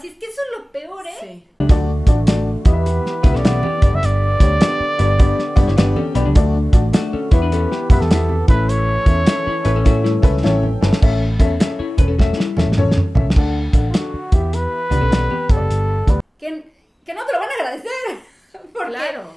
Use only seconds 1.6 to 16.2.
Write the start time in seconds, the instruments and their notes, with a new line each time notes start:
Already playing: tonewheel organ D3
1.60 hollow-body jazz guitar F#3 D4
1.69 picked electric bass D2, upright piano D3 A3 D4 F#4 D5, tonewheel organ A3 F#4, kick, closed hi-hat, muted conga
2.07 picked electric bass A1, upright piano A3 D4 F#4 D5, kick, closed hi-hat, muted conga
2.27 upright piano A3 D4 F#4 D5, snare, closed hi-hat, high conga
2.65 picked electric bass E2, upright piano E3 B3 E4 G4 D#5, tonewheel organ E3 B3 G4, trumpet B4, kick, closed hi-hat
2.73 upright piano E5
2.86 closed hi-hat, muted conga
3.06 snare
3.23 picked electric bass C#2, upright piano B3 E4 G4 E5, hollow-body jazz guitar D4 B4, kick, closed hi-hat, muted conga, low conga
3.34 picked electric bass B1, hollow-body jazz guitar C#4 A4, trumpet D5, snare
3.44 picked electric bass B1, upright piano B3 E4 G4 F#5, snare, closed hi-hat, high conga
3.63 hollow-body jazz guitar B3 G4, high conga
3.82 picked electric bass G1, upright piano G2 B3 D4 G4 D5, tonewheel organ D3, kick, closed hi-hat
3.93 picked electric bass F#1, trumpet E5
4.03 picked electric bass G1, trumpet D5, closed hi-hat, muted conga
4.40 picked electric bass D2, upright piano B3 D4 G4 C#5, kick, closed hi-hat, muted conga
4.61 upright piano B3 D4 G4 D5, snare, closed hi-hat, high conga
4.80 muted picked electric bass stroke
4.98 picked electric bass G1, upright piano B3 D4 G4 D5, closed hi-hat
5.19 upright piano B3 D4 G4 D5, kick, closed hi-hat, muted conga
5.39 snare
5.56 picked electric bass G2, upright piano B3 D4 G4 D5, kick, closed hi-hat, muted conga, low conga
5.68 picked electric bass G1, hollow-body jazz guitar E4 C#5, snare
5.77 picked electric bass G1, upright piano B3 D4 G4 D5 F#5, hollow-body jazz guitar D4 B4, snare, closed hi-hat, high conga
5.96 hollow-body jazz guitar C#4 A4, upright piano G5, high conga
6.14 picked electric bass B1, upright piano B3 D4 G4 D5 B5, hollow-body jazz guitar B3 G4, closed hi-hat
6.25 picked electric bass C#2, hollow-body jazz guitar F#3 D4
6.35 picked electric bass D2, upright piano D3 A3 D4 F#4 D5, tonewheel organ D3 A3 F#4, kick, closed hi-hat, muted conga
6.72 picked electric bass A1, upright piano A3 D4 F#4 D5, kick, closed hi-hat, muted conga
6.93 upright piano A3 D4 F#4 D5, hollow-body jazz guitar A3 F#4, snare, closed hi-hat, high conga
7.13 hollow-body jazz guitar C#4 A4, muted picked electric bass stroke
7.31 picked electric bass E2, tonewheel organ E3 B3 G4, upright piano E3 B3 E4 G4 E5, hollow-body jazz guitar E4 C#5, trumpet B4, kick, closed hi-hat
7.42 hollow-body jazz guitar D4 B4
7.52 hollow-body jazz guitar C#4 A4, closed hi-hat, muted conga
7.72 hollow-body jazz guitar B3 G4, snare
7.90 picked electric bass F#2, upright piano B3 E4 G4 E5, trumpet B4, kick, closed hi-hat, muted conga, low conga
8.01 picked electric bass E2, trumpet A4, snare
8.11 picked electric bass E2, upright piano B3 E4 G4 E5, snare, closed hi-hat, high conga
8.29 high conga
8.48 picked electric bass A1, upright piano A2 C#4 E4 A4 E5, tonewheel organ C#4 A4, trumpet B4, kick, closed hi-hat
8.69 trumpet C#5, closed hi-hat
9.06 picked electric bass E2, upright piano C#4 E4 A4 E5, kick, closed hi-hat, muted conga
9.26 upright piano C#4 E4 A4 E5, snare, closed hi-hat, high conga
9.47 hollow-body jazz guitar E4 C#5, muted picked electric bass stroke
9.64 picked electric bass A1, upright piano C#4 E4 A4 B4, hollow-body jazz guitar B4, closed hi-hat
9.76 hollow-body jazz guitar C#4 A4
9.84 picked electric bass A2, hollow-body jazz guitar A3 F#4, upright piano C#4 E4 A4 E5, kick, closed hi-hat, muted conga
10.04 hollow-body jazz guitar G3 E4, snare
10.22 picked electric bass C#2, upright piano C#4 E4 A4 B4 E5, kick, closed hi-hat, muted conga, low conga
10.43 picked electric bass A1, upright piano C#4 E4 A4 C#5 G5, snare, high conga
10.63 high conga
10.81 picked electric bass G1, upright piano C#4 E4 A4 B4 A5, snare
10.93 snare
11.02 picked electric bass A1, upright piano A2 C#4 A4 E5, kick, crash, muted conga
11.39 picked electric bass E2, upright piano C#4 A4 E5, kick, closed hi-hat, muted conga
11.60 upright piano C#4 A4 E5, snare, closed hi-hat, high conga
11.79 hollow-body jazz guitar E4 C#5, muted picked electric bass stroke
11.97 picked electric bass E1, upright piano C#4 A4 B4, hollow-body jazz guitar B4, kick, closed hi-hat, low conga
12.08 hollow-body jazz guitar C#4 A4
12.18 hollow-body jazz guitar A3 F#4, upright piano C#4 A4 E5, kick, snare, muted conga
12.33 snare
12.37 hollow-body jazz guitar G3 E4, snare
12.57 picked electric bass E2, upright piano C#4 A4 E5, snare, muted conga, low conga
12.68 picked electric bass A1
12.72 snare
12.77 picked electric bass A1, upright piano C#4 A4 C#5, mid tom, high conga
12.91 snare
12.96 mid tom, high conga
13.15 picked electric bass B1, upright piano C#4 A4 E5, floor tom
13.17 floor tom
13.26 picked electric bass C#2
13.30 snare
13.36 picked electric bass D2, upright piano D3 D4 A4 F#5, kick, crash
13.73 picked electric bass A1, upright piano D4 A4 F#5, kick, closed hi-hat, muted conga
13.90 trumpet F4
13.94 upright piano D4 A4 F#5, trumpet F#4, snare, closed hi-hat, high conga
14.14 muted picked electric bass stroke
14.32 picked electric bass E2, upright piano E3 B3 G4 E5, trumpet G4, kick, closed hi-hat
14.53 trumpet B4, closed hi-hat, muted conga
14.90 picked electric bass C#2, upright piano B3 G4 D5, hollow-body jazz guitar D4 B4, closed hi-hat, muted conga, low conga
15.01 picked electric bass B1, hollow-body jazz guitar C#4 A4
15.11 upright piano B3 G4 D5, snare, closed hi-hat, high conga
15.30 hollow-body jazz guitar B3 G4, high conga
15.49 picked electric bass G1, upright piano G2 B3 G4 C#5, trumpet A4, kick, closed hi-hat
15.56 picked electric bass F#1, upright piano D5
15.70 picked electric bass G1, closed hi-hat
16.07 picked electric bass D2, upright piano B3 G4 D5, trumpet B4, kick, closed hi-hat, muted conga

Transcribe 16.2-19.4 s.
Que, que no te lo van a agradecer. Porque claro.